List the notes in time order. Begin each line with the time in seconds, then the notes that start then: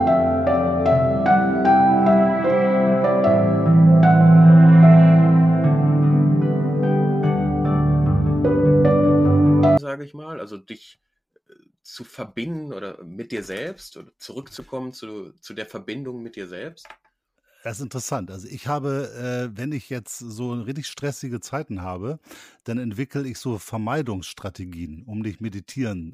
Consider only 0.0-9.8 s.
Already playing: F2 C3 F3 A3 C4 C5
0.07 E5
0.11 A4
0.47 D5
0.52 C4
0.86 G3 E4 E5
0.91 C3
1.26 F#5
1.30 G3
1.65 G4 G5
2.06 G3 E5
2.44 E4 C5
2.86 G3
3.04 D5
3.24 A2 E3 C4 E5
3.66 E3
4.03 C4 F#5
4.44 E3
4.83 A3 E5
5.24 E3
5.62 D3 G3 B3
6.02 B3
6.41 B4
6.83 B3 G5
7.23 D2 A2 D3 F#3 F#5
7.64 A3 D5
8.04 G2 D3 B3
8.26 D3
8.44 B3 B4
8.65 D3
8.85 D4 D5
9.05 D3
9.25 G2
9.45 D3
9.63 B3 E5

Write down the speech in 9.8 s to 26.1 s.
sage ich mal, also dich äh, zu verbinden oder mit dir selbst oder zurückzukommen zu, zu der Verbindung mit dir selbst? Das ist interessant. Also ich habe, äh, wenn ich jetzt so richtig stressige Zeiten habe, dann entwickle ich so Vermeidungsstrategien, um nicht meditieren,